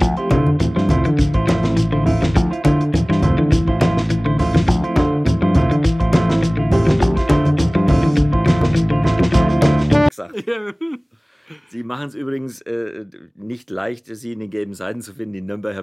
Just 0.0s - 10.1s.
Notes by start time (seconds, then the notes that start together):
0.00 D2 F3 C4 E4, kick, closed hi-hat, shekere
0.17 F3 A3 C4 E4 F4 G4 C5, muted fingered electric bass stroke, closed hi-hat
0.31 C3 D3 A3 E4 F4 C5, kick, closed hi-hat, high conga, shekere
0.47 high conga
0.60 E3 F3 A3 C4 E4, closed hi-hat, low conga, shekere
0.76 G2 F3 E4 F4 C5, snare
0.89 C2 A3 E4 F4 C5, closed hi-hat, high conga, low conga, shekere
1.05 D3 E3, closed hi-hat
1.19 D3, kick, closed hi-hat, low conga, shekere
1.34 A1 E4 F4 C5, kick, closed hi-hat
1.47 F3 A3 E4 F4 C5, snare, closed hi-hat, high conga, shekere
1.63 F3 A3 C4 E4, snare, closed hi-hat
1.77 E3, closed hi-hat, shekere
1.92 D3 E4 F4 C5
2.04 F3 A3 C4 E4 F4, muted clean electric guitar stroke, open hi-hat, low conga
2.08 shekere
2.22 F3, snare, closed hi-hat, high conga
2.36 D2 F3, kick, closed hi-hat, shekere
2.51 E4 F4 C5, muted fingered electric bass stroke, closed hi-hat
2.64 D3 A3 E4 F4 C5, kick, closed hi-hat, high conga, shekere
2.81 closed hi-hat
2.94 E3, closed hi-hat, low conga, shekere
3.09 G2 E3 E4 F4 C5, snare
3.22 C2 F3 A3 C4 E4 F4 C5, closed hi-hat, high conga, low conga, shekere
3.38 D3 E3
3.52 E3, kick, closed hi-hat, high conga, low conga, shekere
3.68 A1 E4 F4 C5, kick
3.81 F3 E4 F4 C5, snare, closed hi-hat, high conga, shekere
3.97 snare
4.10 E3, closed hi-hat, shekere
4.25 D3 E4 C5
4.38 A3 E4 F4 C5, open hi-hat, low conga, shekere
4.54 F3, snare, high conga
4.66 D2 F3 C4 E4, kick, closed hi-hat, shekere
4.81 F3 A3 C4 E4 F4 C5, muted fingered electric bass stroke, closed hi-hat
4.96 D3 A3 F4 C5, kick, snare, closed hi-hat, high conga, shekere
5.24 E3 F3 A3 C4 E4, closed hi-hat, low conga, shekere
5.42 G2 F3 E4 F4 C5
5.55 C2 A3 E4 F4 C5, closed hi-hat, high conga, low conga, shekere
5.71 D3 E3, closed hi-hat
5.84 E3, kick, closed hi-hat, shekere
6.00 A1 E4 F4 C5, kick, closed hi-hat
6.13 F3 A3 E4 F4 C5, snare, closed hi-hat, high conga, shekere
6.27 F3 A3 C4 E4, snare, closed hi-hat
6.43 E3, closed hi-hat, shekere
6.57 D3 E4 F4
6.70 F3 A3 C4 E4 F4 G4 C5, open hi-hat, high conga, low conga, shekere
6.87 F3, snare, closed hi-hat, high conga
7.00 D2 F3, kick, closed hi-hat, shekere
7.17 E4 F4 C5, muted fingered electric bass stroke, kick, snare, closed hi-hat
7.29 D3 A3 E4 F4 C5, kick, snare, closed hi-hat, high conga, shekere
7.45 closed hi-hat, high conga
7.58 E3, closed hi-hat, low conga, shekere
7.75 G2 F3 E4 F4 C5
7.86 C2 F3 A3 C4 D4 E4 F4, kick, open hi-hat, high conga, low conga, shekere
7.90 C5
8.03 D3 E3
8.16 D3, kick, closed hi-hat, low conga, shekere
8.33 A1 E4 F4 C5, kick
8.46 F3 A3 E4 F4 C5, snare, closed hi-hat, high conga, shekere
8.61 snare, high conga
8.74 E3, closed hi-hat, shekere
8.90 D3 E4 F4 C5
9.04 A3 E4 F4 C5, snare, low conga, shekere
9.19 F3, snare, low conga
9.32 D2 F3 A3 C4 E4 F4 C5, kick, snare, closed hi-hat, high conga, shekere
9.49 E4 F4 C5, shekere
9.62 D2 D3 A3 E4 F4 C5, snare, closed hi-hat, high conga, shekere
9.79 snare, shekere
9.91 D3 D4, closed hi-hat, high conga, low conga, shekere